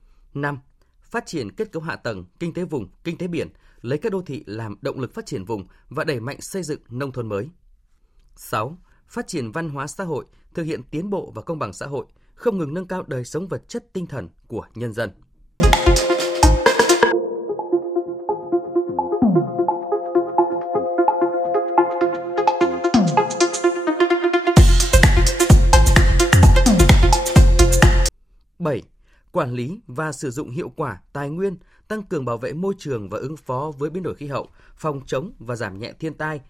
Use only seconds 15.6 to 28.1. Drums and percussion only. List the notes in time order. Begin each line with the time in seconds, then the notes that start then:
15.63 snare, open hi-hat
15.73 finger snap, snare, closed hi-hat, low woodblock
15.96 snare, closed hi-hat, open hi-hat
16.10 snare
16.19 snare, closed hi-hat
16.34 snare
16.43 closed hi-hat, open hi-hat, low woodblock
16.66 cross-stick, snare, closed hi-hat
16.79 cross-stick, snare, closed hi-hat, open hi-hat
16.89 snare, closed hi-hat, open hi-hat
17.03 cross-stick
17.26 shaker
17.36 open hi-hat
17.49 shaker
17.59 low woodblock
17.72 shaker
17.82 open hi-hat
17.96 shaker
18.19 shaker
18.29 open hi-hat, low woodblock
18.42 shaker
18.65 open hi-hat, shaker
18.75 open hi-hat
18.89 shaker
18.99 low woodblock
19.12 shaker
19.22 mid tom, open hi-hat
19.35 shaker
19.58 shaker
19.68 open hi-hat, low woodblock
19.82 shaker
20.05 shaker
20.15 open hi-hat
20.28 shaker
20.38 low woodblock
20.51 open hi-hat, shaker
20.61 open hi-hat
20.75 shaker
20.98 shaker
21.08 open hi-hat, low woodblock
21.21 shaker
21.44 shaker
21.54 open hi-hat
21.68 shaker
21.78 low woodblock
21.91 shaker
22.01 open hi-hat
22.14 shaker
22.38 open hi-hat, shaker
22.47 open hi-hat, low woodblock
22.61 shaker
22.84 shaker
22.94 mid tom, open hi-hat
23.07 shaker
23.17 low woodblock
23.30 shaker
23.40 open hi-hat
23.54 shaker
24.56 kick, closed hi-hat, crash, shaker
24.80 closed hi-hat, open hi-hat
24.93 shaker
25.03 finger snap, kick, snare, closed hi-hat, low woodblock, shaker
25.17 closed hi-hat
25.26 closed hi-hat, open hi-hat
25.40 snare, shaker
25.50 kick, closed hi-hat, shaker
25.73 snare, closed hi-hat, open hi-hat, low woodblock
25.86 snare, shaker
25.96 finger snap, kick, snare, closed hi-hat, shaker
26.19 closed hi-hat, open hi-hat
26.33 finger snap, shaker
26.43 kick, closed hi-hat, low woodblock, shaker
26.66 snare, closed hi-hat, mid tom, open hi-hat
26.79 snare, shaker
26.89 finger snap, kick, snare, closed hi-hat, shaker
27.13 closed hi-hat, open hi-hat, low woodblock
27.26 snare, shaker
27.36 kick, closed hi-hat, shaker
27.59 closed hi-hat, open hi-hat
27.72 shaker
27.82 finger snap, kick, snare, closed hi-hat, low woodblock, shaker
28.05 closed hi-hat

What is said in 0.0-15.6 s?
5. Phát triển kết cấu hạ tầng, kinh tế vùng, kinh tế biển, lấy các đô thị làm động lực phát triển vùng và đẩy mạnh xây dựng nông thôn mới. 6. Phát triển văn hóa xã hội, thực hiện tiến bộ và công bằng xã hội, không ngừng nâng cao đời sống vật chất tinh thần của nhân dân.